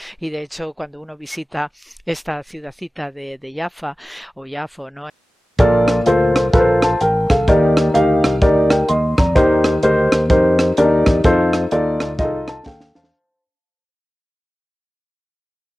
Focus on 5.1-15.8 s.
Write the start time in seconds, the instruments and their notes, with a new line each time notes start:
5.59 fingered electric bass A#1, upright piano A#2 F4 A4 A#4 D5, kick, closed hi-hat
5.88 cross-stick, closed hi-hat
6.06 fingered electric bass D2, upright piano F4 A4 A#4 C5, closed hi-hat
6.36 fingered electric bass C2, cross-stick, closed hi-hat
6.53 fingered electric bass A#1, upright piano F4 A4 A#4 B4, kick, closed hi-hat
6.59 upright piano C5
6.82 upright piano C5 A5, cross-stick, closed hi-hat
7.01 fingered electric bass A1, upright piano A#4 G5, closed hi-hat
7.30 fingered electric bass C2, upright piano A4 F5, kick, cross-stick, closed hi-hat
7.48 fingered electric bass D#2, upright piano D#3 D#4 G4 A#4 D5, kick, closed hi-hat
7.77 cross-stick, closed hi-hat
7.94 fingered electric bass D2, upright piano D#4 G4 A#4 F5, closed hi-hat
8.24 fingered electric bass C2, cross-stick, closed hi-hat
8.42 fingered electric bass D2, upright piano D#4 G4 A#4 D5, kick, closed hi-hat
8.70 upright piano A#4 G5, cross-stick, closed hi-hat
8.88 fingered electric bass D#2, upright piano D#5 C6, closed hi-hat
9.18 fingered electric bass F2, upright piano D5 A#5, kick, cross-stick, closed hi-hat
9.36 fingered electric bass D#2, upright piano D#3 D#4 G4 A#4 C5, kick, closed hi-hat
9.64 cross-stick, closed hi-hat
9.83 fingered electric bass D2, upright piano D#4 G4 A#4 C5, closed hi-hat
10.12 fingered electric bass D#2, cross-stick, closed hi-hat
10.30 fingered electric bass F2, upright piano D#4 G4 A#4 C5, kick, closed hi-hat
10.59 cross-stick, closed hi-hat
10.77 fingered electric bass D#2, upright piano D4 G4 A#4 D5, closed hi-hat
10.84 upright piano D#4
11.06 fingered electric bass E2, kick, cross-stick, closed hi-hat
11.24 fingered electric bass F2, upright piano D#4 F4 A4 C5, kick, closed hi-hat
11.53 cross-stick, closed hi-hat
11.71 fingered electric bass D#2, upright piano D#4 F4 A4 D5, closed hi-hat
12.00 fingered electric bass D2, cross-stick, closed hi-hat
12.19 fingered electric bass C2, upright piano D#4 F4 G#4 D#5, kick, closed hi-hat
12.25 upright piano A4
12.48 upright piano A5, cross-stick, closed hi-hat
12.66 fingered electric bass D#2, upright piano A4 F5 G5, kick, snare
12.81 snare
12.95 upright piano C5 F5 A5, snare
13.04 snare